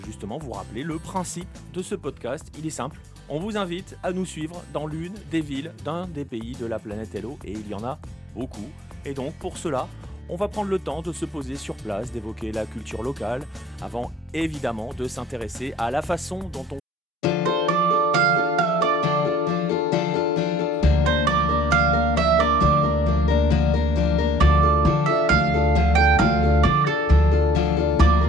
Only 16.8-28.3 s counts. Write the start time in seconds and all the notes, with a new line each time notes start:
17.23 D3 F3 D4 F4 A4
17.46 D4 F4 A4 C5
17.68 F3 D4 F4 A4 D5
17.90 D4 F4 A4
18.13 D3 F3 D4 F4 A4 F5
18.36 D4 F4 A4
18.58 F3 D4 F4 A4 E5
18.81 D4 F4 A4 D5
19.03 D3 F3 D4 F4 A4
19.25 D4 F4 A4
19.47 F3 D4 F4 A4
19.69 D4 F4 A4
19.92 D3 F3 D4 F4 A4
20.14 D4 F4 A4
20.36 F3 D4 F4 A4
20.59 D4 F4 A4
20.83 D2 D3 F3 A#3 D4 A#4
21.05 A#3 D4 A#4 C5
21.27 F3 A#3 D4 A#4 D5
21.49 A#3 D4 A#4
21.71 D3 F3 A#3 D4 A#4 F5
21.93 A#3 D4 A#4
22.16 F3 A#3 D4 A#4 E5
22.39 A#3 D4 A#4 D5
22.60 D2 D3 F3 A#3 D4 A#4
22.83 A#3 D4 A#4
23.06 F3 A#3 D4 A#4
23.28 A#3 D4 A#4
23.50 D3 F3 A#3 D4 A#4
23.74 A#3 D4 A#4
23.96 F3 A#3 D4 A#4
24.18 A#3 D4 A#4
24.40 D2 D3 F3 D4 F4 A4 D5
24.63 D4 F4 A4
24.85 D3 F3 D4 F4 A4
25.06 F4 A4 E5
25.11 D4
25.29 D2 F3 D4 F4 A4 F5
25.54 D4 F4 A4
25.75 D3 F3 D4 F4 A4
25.95 A4 G5
26.00 D4 F4
26.19 D2 D3 F3 D4 F4 A4 F5
26.43 D4 F4 A4
26.63 D3 F3 D4 F4 A4 D5
26.86 D4 F4 A4
27.09 D2 F3 D4 F4 A4
27.31 D4 F4 A4
27.55 D3 F3 D4 F4 A4
27.77 D4 F4 A4
27.99 D2 D3 F3 A#3 F4 A#4 D5
28.21 A#3 F4 A#4